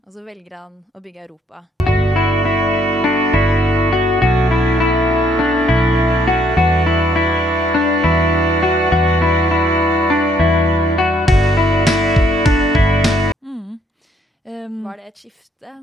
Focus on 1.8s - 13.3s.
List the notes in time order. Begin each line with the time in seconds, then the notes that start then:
1.87 G1 D3 G3 B3 F#4
2.16 E4
2.45 E4
3.04 D4
3.34 G1 E4
3.93 F#4
4.22 B1 A3 C#4 D4 F#4
4.51 E4
4.80 E4
5.39 D4
5.68 B1 E4
6.27 F#4
6.57 E2 E3 G3 F#4
6.86 E4
7.16 E4
7.74 D4
8.04 E2 E4
8.63 F#4
8.92 E2 F#4
9.22 E4
9.51 E4
10.10 D4
10.39 E2 E4
10.98 F#4
11.28 G1 D3 B3 F#4, kick, ride
11.57 E4
11.87 E4, snare, ride, tambourine
12.16 kick
12.46 D4, kick, ride
12.75 G1 E4, kick
13.04 snare, ride, tambourine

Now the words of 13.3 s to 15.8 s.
Mm. Um, Var det et skifte,